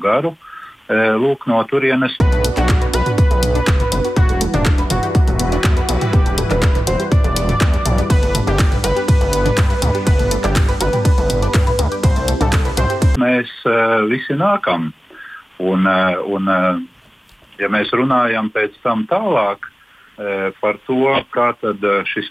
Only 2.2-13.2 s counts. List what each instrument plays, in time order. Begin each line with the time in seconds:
Already playing: analog synth pad B3 D4 F#4
2.20 analog synth bass B1, analog synth lead B4
2.32 synth arpeggio sound A3 A4, closed hi-hat, mid tom
2.44 synth arpeggio sound A3 A4, closed hi-hat
2.57 analog synth bass B1, synth arpeggio sound D4 D5, analog synth lead F#4, clap, closed hi-hat
2.69 synth arpeggio sound D5 D6, kick, clap, closed hi-hat, mid tom
2.82 synth arpeggio sound B4 B5, closed hi-hat
2.93 analog synth bass B1, synth arpeggio sound F#4 F#5, analog synth lead B4, closed hi-hat
3.06 synth arpeggio sound F#4 F#5, closed hi-hat, mid tom
3.18 synth arpeggio sound D4 D5, analog synth lead B4, kick, closed hi-hat
3.31 analog synth bass B1, synth arpeggio sound A3 A4, closed hi-hat
3.43 synth arpeggio sound B3 B4, closed hi-hat, mid tom
3.55 synth arpeggio sound D4 D5, closed hi-hat
3.67 analog synth bass F#1, synth arpeggio sound D5 D6, kick, clap, closed hi-hat
3.80 synth arpeggio sound B4 B5, closed hi-hat, mid tom
3.92 analog synth bass F#1, synth arpeggio sound B3 B4, closed hi-hat
4.05 synth arpeggio sound F#4 F#5, closed hi-hat
4.16 analog synth bass E1, analog synth pad E3 G3 E4 F#4 B4, synth arpeggio sound B3 B4, analog synth lead F#4, kick, closed hi-hat, mid tom
4.29 synth arpeggio sound A3 A4, closed hi-hat
4.41 synth arpeggio sound A3 A4, closed hi-hat
4.54 analog synth bass E1, analog synth lead D4, synth arpeggio sound D4 D5, closed hi-hat, mid tom
4.66 synth arpeggio sound D5 D6, kick, clap, closed hi-hat
4.78 synth arpeggio sound B4 B5, closed hi-hat
4.90 analog synth bass E1, analog synth lead F#4, synth arpeggio sound F#4 F#5, closed hi-hat, mid tom
5.03 synth arpeggio sound G4 G5, closed hi-hat
5.15 synth arpeggio sound D4 D5, analog synth lead F#4, kick, closed hi-hat
5.28 analog synth bass E1, synth arpeggio sound A3 A4, closed hi-hat, mid tom
5.39 synth arpeggio sound B3 B4, closed hi-hat
5.52 synth arpeggio sound D4 D5, closed hi-hat
5.64 analog synth bass E2, synth arpeggio sound D5 D6, kick, clap, closed hi-hat, mid tom
5.77 synth arpeggio sound B4 B5, closed hi-hat
5.89 analog synth bass B1, synth arpeggio sound B3 B4, closed hi-hat
6.01 synth arpeggio sound G4 G5, closed hi-hat, mid tom
6.13 analog synth bass E1, synth arpeggio sound B3 B4, analog synth lead G4, kick, closed hi-hat
6.26 synth arpeggio sound A3 A4, closed hi-hat
6.38 synth arpeggio sound A3 A4, closed hi-hat, mid tom
6.50 analog synth bass E1, synth arpeggio sound D4 D5, analog synth lead B4, clap, closed hi-hat
6.62 synth arpeggio sound D5 D6, kick, clap, closed hi-hat
6.75 synth arpeggio sound B4 B5, closed hi-hat, mid tom
6.87 analog synth bass E1, synth arpeggio sound F#4 F#5, analog synth lead C5, closed hi-hat
7.00 synth arpeggio sound G4 G5, closed hi-hat
7.12 synth arpeggio sound D4 D5, analog synth lead D5, kick, closed hi-hat, mid tom
7.24 analog synth bass E1, synth arpeggio sound A3 A4, closed hi-hat
7.36 synth arpeggio sound B3 B4, closed hi-hat
7.49 synth arpeggio sound A3 A4, closed hi-hat, mid tom
7.61 analog synth bass E2, synth arpeggio sound B3 B4, kick, clap, closed hi-hat
7.73 synth arpeggio sound A3 A4, closed hi-hat
7.85 analog synth bass B1, synth arpeggio sound A3 A4, closed hi-hat, mid tom
7.98 synth arpeggio sound B3 B4, closed hi-hat
8.10 analog synth bass G1, synth arpeggio sound B3 B4, analog synth pad B3 D4, analog synth lead B4, kick, closed hi-hat, ride
8.23 synth arpeggio sound A3 A4, closed hi-hat
8.35 synth arpeggio sound A3 A4, closed hi-hat, mid tom
8.47 analog synth bass G1, synth arpeggio sound D4 D5, analog synth lead G4, closed hi-hat
8.59 synth arpeggio sound D5 D6, kick, clap, closed hi-hat, ride
8.72 synth arpeggio sound B4 B5, closed hi-hat, mid tom
8.84 analog synth bass G1, synth arpeggio sound F#4 F#5, analog synth lead B4, closed hi-hat
8.96 synth arpeggio sound G4 G5, closed hi-hat
9.08 synth arpeggio sound D4 D5, analog synth lead B4, kick, closed hi-hat, mid tom, ride
9.21 analog synth bass G1, synth arpeggio sound A3 A4, closed hi-hat
9.33 synth arpeggio sound B3 B4, closed hi-hat
9.45 synth arpeggio sound D4 D5, closed hi-hat, mid tom
9.57 analog synth bass G2, synth arpeggio sound B4 B5, kick, clap, closed hi-hat, ride
9.70 synth arpeggio sound B4 B5, closed hi-hat
9.82 analog synth bass D2, synth arpeggio sound B3 B4, closed hi-hat, mid tom
9.95 synth arpeggio sound G4 G5, closed hi-hat
10.07 analog synth bass G1, synth arpeggio sound B3 B4, analog synth lead B4, kick, closed hi-hat, ride
10.19 synth arpeggio sound A3 A4, closed hi-hat, mid tom
10.31 synth arpeggio sound A3 A4, closed hi-hat
10.44 analog synth bass G1, synth arpeggio sound D4 D5, analog synth lead G4, clap, closed hi-hat
10.56 synth arpeggio sound D5 D6, kick, clap, closed hi-hat, mid tom, ride
10.68 synth arpeggio sound B4 B5, closed hi-hat
10.80 analog synth bass G1, synth arpeggio sound F#4 F#5, analog synth lead B4, closed hi-hat
10.93 synth arpeggio sound G4 G5, closed hi-hat, mid tom
11.05 synth arpeggio sound D4 D5, analog synth lead B4, kick, closed hi-hat, ride
11.18 analog synth bass G1, synth arpeggio sound A3 A4, closed hi-hat
11.30 synth arpeggio sound B3 B4, closed hi-hat, mid tom
11.42 synth arpeggio sound D4 D5, closed hi-hat
11.54 analog synth bass G2, synth arpeggio sound B4 B5, kick, clap, closed hi-hat, ride
11.67 synth arpeggio sound B4 B5, closed hi-hat, mid tom
11.79 analog synth bass D2, synth arpeggio sound B3 B4, closed hi-hat
11.92 synth arpeggio sound G4 G5, closed hi-hat
12.03 analog synth bass C2, synth arpeggio sound B3 B4, analog synth pad C4 E4 G4, analog synth lead C5, kick, closed hi-hat, mid tom, ride
12.16 synth arpeggio sound A3 A4, closed hi-hat
12.28 synth arpeggio sound A3 A4, closed hi-hat
12.41 analog synth bass C2, synth arpeggio sound D4 D5, analog synth lead A4, closed hi-hat, mid tom
12.53 synth arpeggio sound D5, kick, clap, closed hi-hat, ride
12.65 synth arpeggio sound B4 B5, closed hi-hat
12.77 analog synth bass C2, synth arpeggio sound F#4 F#5, analog synth lead C5, closed hi-hat, mid tom
12.90 synth arpeggio sound G4 G5, closed hi-hat
13.02 synth arpeggio sound D4 D5, analog synth lead C5, kick, closed hi-hat, ride